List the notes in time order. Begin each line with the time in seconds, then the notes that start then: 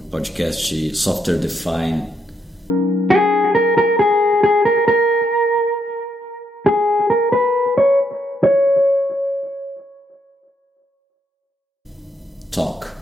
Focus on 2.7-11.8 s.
Already playing: F#3 C#4 D#4 A#4
3.10 G#4
3.55 A#4
3.78 A#4
3.99 G#4
4.43 G#4
4.65 A#4
4.88 A#4
6.66 G#4
7.10 A#4
7.32 B4
7.78 C#5
8.44 C#5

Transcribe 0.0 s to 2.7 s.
podcast Software Define